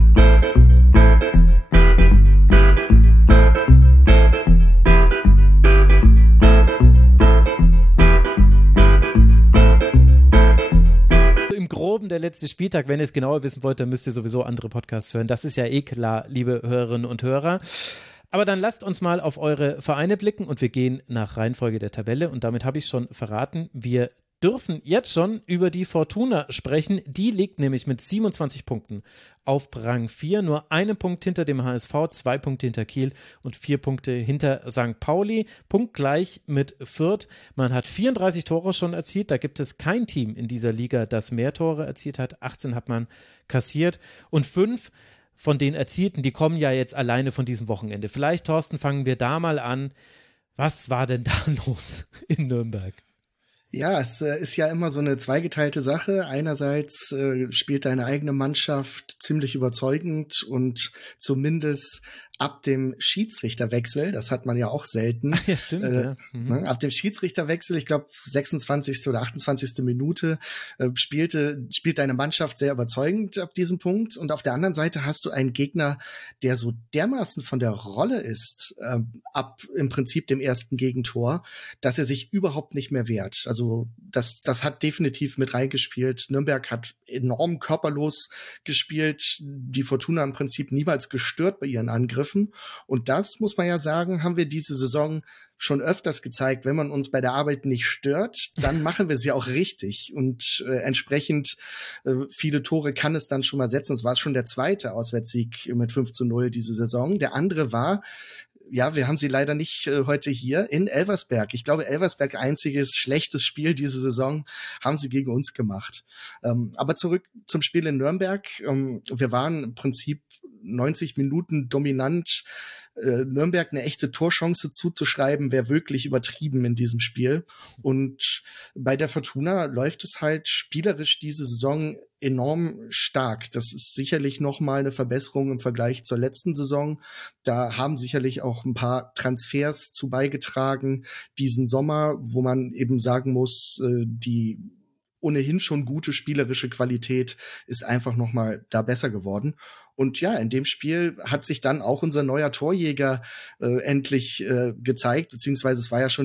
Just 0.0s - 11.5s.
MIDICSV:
0, 0, Header, 1, 4, 480
1, 0, Start_track
1, 0, Key_signature, 0, "minor"
1, 0, Tempo, 781250
1, 1784, Time_signature, 4, 2, 24, 8
1, 7071, End_track
2, 0, Start_track
2, 0, Title_t, "Clean electric guitar"
2, 0, Program_c, 0, 27
2, 104, Note_on_c, 0, 64, 86
2, 108, Note_on_c, 0, 69, 85
2, 111, Note_on_c, 0, 72, 98
2, 210, Note_off_c, 0, 64, 0
2, 212, Note_off_c, 0, 69, 0
2, 214, Note_off_c, 0, 72, 0
2, 261, Note_on_c, 0, 72, 62
2, 263, Note_on_c, 0, 69, 58
2, 268, Note_on_c, 0, 64, 57
2, 305, Note_off_c, 0, 72, 0
2, 307, Note_off_c, 0, 69, 0
2, 309, Note_off_c, 0, 64, 0
2, 586, Note_on_c, 0, 64, 78
2, 589, Note_on_c, 0, 69, 85
2, 592, Note_on_c, 0, 72, 90
2, 691, Note_off_c, 0, 64, 0
2, 693, Note_off_c, 0, 69, 0
2, 694, Note_off_c, 0, 72, 0
2, 743, Note_on_c, 0, 72, 67
2, 748, Note_on_c, 0, 69, 66
2, 751, Note_on_c, 0, 64, 56
2, 787, Note_off_c, 0, 72, 0
2, 789, Note_off_c, 0, 69, 0
2, 790, Note_off_c, 0, 64, 0
2, 1066, Note_on_c, 0, 64, 78
2, 1069, Note_on_c, 0, 67, 84
2, 1072, Note_on_c, 0, 71, 95
2, 1171, Note_off_c, 0, 64, 0
2, 1173, Note_off_c, 0, 67, 0
2, 1174, Note_off_c, 0, 71, 0
2, 1219, Note_on_c, 0, 71, 66
2, 1225, Note_on_c, 0, 67, 55
2, 1228, Note_on_c, 0, 64, 51
2, 1265, Note_off_c, 0, 71, 0
2, 1267, Note_off_c, 0, 67, 0
2, 1269, Note_off_c, 0, 64, 0
2, 1546, Note_on_c, 0, 64, 84
2, 1550, Note_on_c, 0, 67, 92
2, 1552, Note_on_c, 0, 71, 101
2, 1651, Note_off_c, 0, 64, 0
2, 1653, Note_off_c, 0, 67, 0
2, 1654, Note_off_c, 0, 71, 0
2, 1700, Note_on_c, 0, 71, 63
2, 1704, Note_on_c, 0, 67, 59
2, 1708, Note_on_c, 0, 64, 47
2, 1745, Note_off_c, 0, 71, 0
2, 1747, Note_off_c, 0, 67, 0
2, 1749, Note_off_c, 0, 64, 0
2, 2026, Note_on_c, 0, 64, 86
2, 2029, Note_on_c, 0, 69, 92
2, 2031, Note_on_c, 0, 72, 114
2, 2131, Note_off_c, 0, 64, 0
2, 2133, Note_off_c, 0, 69, 0
2, 2134, Note_off_c, 0, 72, 0
2, 2181, Note_on_c, 0, 72, 62
2, 2184, Note_on_c, 0, 69, 59
2, 2188, Note_on_c, 0, 64, 47
2, 2225, Note_off_c, 0, 72, 0
2, 2227, Note_off_c, 0, 69, 0
2, 2229, Note_off_c, 0, 64, 0
2, 2503, Note_on_c, 0, 64, 86
2, 2507, Note_on_c, 0, 69, 88
2, 2509, Note_on_c, 0, 72, 99
2, 2609, Note_off_c, 0, 64, 0
2, 2612, Note_off_c, 0, 69, 0
2, 2613, Note_off_c, 0, 72, 0
2, 2658, Note_on_c, 0, 72, 54
2, 2661, Note_on_c, 0, 69, 61
2, 2664, Note_on_c, 0, 64, 53
2, 2704, Note_off_c, 0, 72, 0
2, 2706, Note_off_c, 0, 69, 0
2, 2707, Note_off_c, 0, 64, 0
2, 2983, Note_on_c, 0, 64, 90
2, 2987, Note_on_c, 0, 67, 93
2, 2990, Note_on_c, 0, 71, 101
2, 3090, Note_off_c, 0, 64, 0
2, 3092, Note_off_c, 0, 67, 0
2, 3093, Note_off_c, 0, 71, 0
2, 3140, Note_on_c, 0, 71, 59
2, 3144, Note_on_c, 0, 67, 57
2, 3147, Note_on_c, 0, 64, 49
2, 3185, Note_off_c, 0, 71, 0
2, 3187, Note_off_c, 0, 67, 0
2, 3189, Note_off_c, 0, 64, 0
2, 3465, Note_on_c, 0, 64, 81
2, 3470, Note_on_c, 0, 67, 98
2, 3472, Note_on_c, 0, 71, 88
2, 3571, Note_off_c, 0, 64, 0
2, 3573, Note_off_c, 0, 67, 0
2, 3574, Note_off_c, 0, 71, 0
2, 3622, Note_on_c, 0, 71, 60
2, 3624, Note_on_c, 0, 67, 65
2, 3630, Note_on_c, 0, 64, 47
2, 3666, Note_off_c, 0, 71, 0
2, 3667, Note_off_c, 0, 67, 0
2, 3670, Note_off_c, 0, 64, 0
2, 3946, Note_on_c, 0, 64, 98
2, 3950, Note_on_c, 0, 69, 109
2, 3952, Note_on_c, 0, 72, 100
2, 4052, Note_off_c, 0, 64, 0
2, 4053, Note_off_c, 0, 69, 0
2, 4055, Note_off_c, 0, 72, 0
2, 4101, Note_on_c, 0, 72, 64
2, 4104, Note_on_c, 0, 69, 62
2, 4108, Note_on_c, 0, 64, 57
2, 4146, Note_off_c, 0, 72, 0
2, 4147, Note_off_c, 0, 69, 0
2, 4149, Note_off_c, 0, 64, 0
2, 4426, Note_on_c, 0, 64, 85
2, 4430, Note_on_c, 0, 69, 91
2, 4433, Note_on_c, 0, 72, 82
2, 4532, Note_off_c, 0, 64, 0
2, 4534, Note_off_c, 0, 69, 0
2, 4535, Note_off_c, 0, 72, 0
2, 4582, Note_on_c, 0, 72, 60
2, 4586, Note_on_c, 0, 69, 53
2, 4591, Note_on_c, 0, 64, 50
2, 4626, Note_off_c, 0, 72, 0
2, 4629, Note_off_c, 0, 69, 0
2, 4631, Note_off_c, 0, 64, 0
2, 4909, Note_on_c, 0, 64, 85
2, 4912, Note_on_c, 0, 67, 96
2, 4916, Note_on_c, 0, 71, 104
2, 5013, Note_off_c, 0, 64, 0
2, 5015, Note_off_c, 0, 67, 0
2, 5017, Note_off_c, 0, 71, 0
2, 5067, Note_on_c, 0, 71, 61
2, 5071, Note_on_c, 0, 67, 57
2, 5074, Note_on_c, 0, 64, 55
2, 5109, Note_off_c, 0, 71, 0
2, 5111, Note_off_c, 0, 67, 0
2, 5112, Note_off_c, 0, 64, 0
2, 5387, Note_on_c, 0, 64, 100
2, 5393, Note_on_c, 0, 67, 98
2, 5394, Note_on_c, 0, 71, 96
2, 5492, Note_off_c, 0, 64, 0
2, 5495, Note_off_c, 0, 67, 0
2, 5496, Note_off_c, 0, 71, 0
2, 5543, Note_on_c, 0, 71, 64
2, 5549, Note_on_c, 0, 67, 59
2, 5551, Note_on_c, 0, 64, 58
2, 5587, Note_off_c, 0, 71, 0
2, 5590, Note_off_c, 0, 67, 0
2, 5591, Note_off_c, 0, 64, 0
2, 5866, Note_on_c, 0, 64, 84
2, 5871, Note_on_c, 0, 69, 99
2, 5873, Note_on_c, 0, 72, 102
2, 5972, Note_off_c, 0, 64, 0
2, 5974, Note_off_c, 0, 69, 0
2, 5975, Note_off_c, 0, 72, 0
2, 6025, Note_on_c, 0, 72, 61
2, 6028, Note_on_c, 0, 69, 60
2, 6031, Note_on_c, 0, 64, 56
2, 6068, Note_off_c, 0, 72, 0
2, 6069, Note_off_c, 0, 69, 0
2, 6071, Note_off_c, 0, 64, 0
2, 6344, Note_on_c, 0, 64, 88
2, 6348, Note_on_c, 0, 69, 96
2, 6350, Note_on_c, 0, 72, 99
2, 6451, Note_off_c, 0, 64, 0
2, 6452, Note_off_c, 0, 69, 0
2, 6454, Note_off_c, 0, 72, 0
2, 6499, Note_on_c, 0, 72, 68
2, 6505, Note_on_c, 0, 69, 63
2, 6506, Note_on_c, 0, 64, 52
2, 6545, Note_off_c, 0, 72, 0
2, 6548, Note_off_c, 0, 64, 0
2, 6548, Note_off_c, 0, 69, 0
2, 6826, Note_on_c, 0, 64, 92
2, 6830, Note_on_c, 0, 67, 101
2, 6832, Note_on_c, 0, 71, 96
2, 6931, Note_off_c, 0, 64, 0
2, 6933, Note_off_c, 0, 67, 0
2, 6934, Note_off_c, 0, 71, 0
2, 6983, Note_on_c, 0, 71, 68
2, 6987, Note_on_c, 0, 67, 62
2, 6989, Note_on_c, 0, 64, 50
2, 7027, Note_off_c, 0, 71, 0
2, 7029, Note_off_c, 0, 67, 0
2, 7030, Note_off_c, 0, 64, 0
2, 7071, End_track
3, 0, Start_track
3, 0, Title_t, "Clean electric guitar"
3, 0, Program_c, 1, 27
3, 100, Note_on_c, 1, 45, 80
3, 194, Note_off_c, 1, 45, 0
3, 341, Note_on_c, 1, 47, 85
3, 486, Note_off_c, 1, 47, 0
3, 580, Note_on_c, 1, 45, 83
3, 674, Note_off_c, 1, 45, 0
3, 822, Note_on_c, 1, 40, 86
3, 916, Note_off_c, 1, 40, 0
3, 1059, Note_on_c, 1, 40, 83
3, 1154, Note_off_c, 1, 40, 0
3, 1218, Note_on_c, 1, 41, 75
3, 1269, Note_off_c, 1, 41, 0
3, 1299, Note_on_c, 1, 43, 77
3, 1445, Note_off_c, 1, 43, 0
3, 1537, Note_on_c, 1, 43, 79
3, 1632, Note_off_c, 1, 43, 0
3, 1782, Note_on_c, 1, 45, 81
3, 1926, Note_off_c, 1, 45, 0
3, 2020, Note_on_c, 1, 45, 87
3, 2114, Note_off_c, 1, 45, 0
3, 2261, Note_on_c, 1, 48, 78
3, 2406, Note_off_c, 1, 48, 0
3, 2502, Note_on_c, 1, 45, 74
3, 2596, Note_off_c, 1, 45, 0
3, 2746, Note_on_c, 1, 40, 94
3, 2889, Note_off_c, 1, 40, 0
3, 2988, Note_on_c, 1, 40, 72
3, 3080, Note_off_c, 1, 40, 0
3, 3225, Note_on_c, 1, 43, 82
3, 3369, Note_off_c, 1, 43, 0
3, 3704, Note_on_c, 1, 45, 88
3, 3848, Note_off_c, 1, 45, 0
3, 3942, Note_on_c, 1, 45, 88
3, 4036, Note_off_c, 1, 45, 0
3, 4180, Note_on_c, 1, 47, 82
3, 4325, Note_off_c, 1, 47, 0
3, 4424, Note_on_c, 1, 45, 85
3, 4518, Note_off_c, 1, 45, 0
3, 4663, Note_on_c, 1, 40, 77
3, 4808, Note_off_c, 1, 40, 0
3, 4906, Note_on_c, 1, 40, 81
3, 4999, Note_off_c, 1, 40, 0
3, 5144, Note_on_c, 1, 43, 78
3, 5289, Note_off_c, 1, 43, 0
3, 5383, Note_on_c, 1, 43, 74
3, 5477, Note_off_c, 1, 43, 0
3, 5623, Note_on_c, 1, 45, 92
3, 5767, Note_off_c, 1, 45, 0
3, 5863, Note_on_c, 1, 45, 93
3, 5957, Note_off_c, 1, 45, 0
3, 6105, Note_on_c, 1, 48, 83
3, 6249, Note_off_c, 1, 48, 0
3, 6346, Note_on_c, 1, 45, 76
3, 6439, Note_off_c, 1, 45, 0
3, 6586, Note_on_c, 1, 40, 94
3, 6730, Note_off_c, 1, 40, 0
3, 6823, Note_on_c, 1, 40, 70
3, 6917, Note_off_c, 1, 40, 0
3, 7071, End_track
4, 0, Start_track
4, 0, Title_t, "Sub bass"
4, 0, Program_c, 2, 38
4, 0, Note_on_c, 2, 33, 105
4, 84, Note_off_c, 2, 33, 0
4, 109, Note_on_c, 2, 33, 101
4, 248, Note_off_c, 2, 33, 0
4, 348, Note_on_c, 2, 35, 85
4, 564, Note_off_c, 2, 35, 0
4, 588, Note_on_c, 2, 33, 97
4, 728, Note_off_c, 2, 33, 0
4, 828, Note_on_c, 2, 28, 106
4, 967, Note_off_c, 2, 28, 0
4, 1070, Note_on_c, 2, 28, 103
4, 1209, Note_off_c, 2, 28, 0
4, 1226, Note_on_c, 2, 29, 99
4, 1300, Note_off_c, 2, 29, 0
4, 1307, Note_on_c, 2, 31, 96
4, 1524, Note_off_c, 2, 31, 0
4, 1548, Note_on_c, 2, 31, 91
4, 1688, Note_off_c, 2, 31, 0
4, 1790, Note_on_c, 2, 33, 97
4, 2006, Note_off_c, 2, 33, 0
4, 2029, Note_on_c, 2, 33, 113
4, 2168, Note_off_c, 2, 33, 0
4, 2269, Note_on_c, 2, 36, 93
4, 2485, Note_off_c, 2, 36, 0
4, 2512, Note_on_c, 2, 33, 95
4, 2650, Note_off_c, 2, 33, 0
4, 2751, Note_on_c, 2, 28, 103
4, 2966, Note_off_c, 2, 28, 0
4, 2992, Note_on_c, 2, 28, 96
4, 3130, Note_off_c, 2, 28, 0
4, 3231, Note_on_c, 2, 31, 103
4, 3684, Note_off_c, 2, 31, 0
4, 3713, Note_on_c, 2, 33, 113
4, 3928, Note_off_c, 2, 33, 0
4, 3952, Note_on_c, 2, 33, 107
4, 4090, Note_off_c, 2, 33, 0
4, 4192, Note_on_c, 2, 35, 98
4, 4407, Note_off_c, 2, 35, 0
4, 4436, Note_on_c, 2, 33, 96
4, 4572, Note_off_c, 2, 33, 0
4, 4676, Note_on_c, 2, 28, 98
4, 4889, Note_off_c, 2, 28, 0
4, 4916, Note_on_c, 2, 28, 107
4, 5052, Note_off_c, 2, 28, 0
4, 5155, Note_on_c, 2, 31, 99
4, 5369, Note_off_c, 2, 31, 0
4, 5396, Note_on_c, 2, 31, 93
4, 5533, Note_off_c, 2, 31, 0
4, 5636, Note_on_c, 2, 33, 99
4, 5849, Note_off_c, 2, 33, 0
4, 5877, Note_on_c, 2, 33, 108
4, 6013, Note_off_c, 2, 33, 0
4, 6114, Note_on_c, 2, 36, 88
4, 6328, Note_off_c, 2, 36, 0
4, 6357, Note_on_c, 2, 33, 89
4, 6493, Note_off_c, 2, 33, 0
4, 6596, Note_on_c, 2, 28, 102
4, 6809, Note_off_c, 2, 28, 0
4, 6835, Note_on_c, 2, 28, 101
4, 6972, Note_off_c, 2, 28, 0
4, 7071, End_track
0, 0, End_of_file